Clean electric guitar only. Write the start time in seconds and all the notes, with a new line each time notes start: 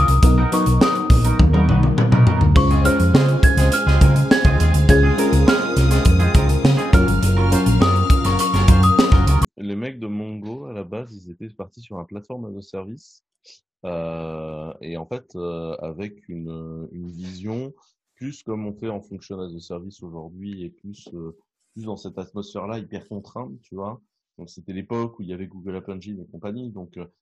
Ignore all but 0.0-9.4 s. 0.09 muted clean electric guitar stroke
0.23 muted clean electric guitar stroke
0.38 F#3 B3 D#4 A#4
0.52 F#3 B3 D#4 B4
0.67 muted clean electric guitar stroke
0.81 F#3 B3 D#4 A#4
0.96 muted clean electric guitar stroke
1.10 muted clean electric guitar stroke
1.25 F#3 B3 D#4 A#4
1.39 muted clean electric guitar stroke
1.53 F#3 B3 D#4 A#4
1.68 F#3 B3 D#4 B4
1.83 muted clean electric guitar stroke
1.97 muted clean electric guitar stroke
2.12 F#3 B3 D#4 A#4
2.27 F#3 B3 D#4 A#4
2.41 muted clean electric guitar stroke
2.56 muted clean electric guitar stroke
2.71 G#3 C4 F4 G#4
2.85 G#3 C4 F4 A#4
3.00 muted clean electric guitar stroke
3.14 G#3 C4 F4 G#4
3.29 muted clean electric guitar stroke
3.43 muted clean electric guitar stroke
3.58 G#3 C4 F4 G#4
3.72 muted clean electric guitar stroke
3.87 G#3 C4 F4 G#4
4.01 G#3 C4 F4 A#4
4.16 muted clean electric guitar stroke
4.30 muted clean electric guitar stroke
4.45 G#3 C4 F4 G#4
4.59 G#3 C4 F4 G#4
4.75 muted clean electric guitar stroke
4.88 muted clean electric guitar stroke
5.03 G#3 C4 F4 G#4
5.18 G#3 C4 F4 A#4
5.32 muted clean electric guitar stroke
5.47 G#3 C4 F4 G#4
5.62 muted clean electric guitar stroke
5.76 muted clean electric guitar stroke
5.91 G#3 C4 F4 G#4
6.05 muted clean electric guitar stroke
6.19 G#3 C4 F4 G#4
6.34 G#3 C4 F4 A#4
6.48 muted clean electric guitar stroke
6.63 muted clean electric guitar stroke
6.77 G#3 C4 F4 G#4
6.92 F#3 C#4 F4 A#4
7.07 muted clean electric guitar stroke
7.22 muted clean electric guitar stroke
7.37 F#3 C#4 F4 A#4
7.51 F#3 C#4 F4 C5
7.66 muted clean electric guitar stroke
7.80 F#3 C#4 F4 A#4
7.95 muted clean electric guitar stroke
8.10 muted clean electric guitar stroke
8.25 F#3 C#4 F4 A#4
8.39 muted clean electric guitar stroke
8.54 F#3 C#4 F4 A#4
8.68 F#3 C#4 F4 C5
8.83 muted clean electric guitar stroke
8.98 muted clean electric guitar stroke
9.12 F#3 C#4 F4 A#4
9.27 F#3 C#4 F4 A#4
9.41 muted clean electric guitar stroke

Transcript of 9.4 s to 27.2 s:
Les mecs de Mongo à la base ils étaient partis sur un plateforme de service euh, et en fait euh, avec une une vision plus comme on fait en function as a service aujourd'hui et plus euh, plus dans cette atmosphère là hyper contrainte tu vois. Donc c'était l'époque où il y avait Google App Engine et compagnie donc euh,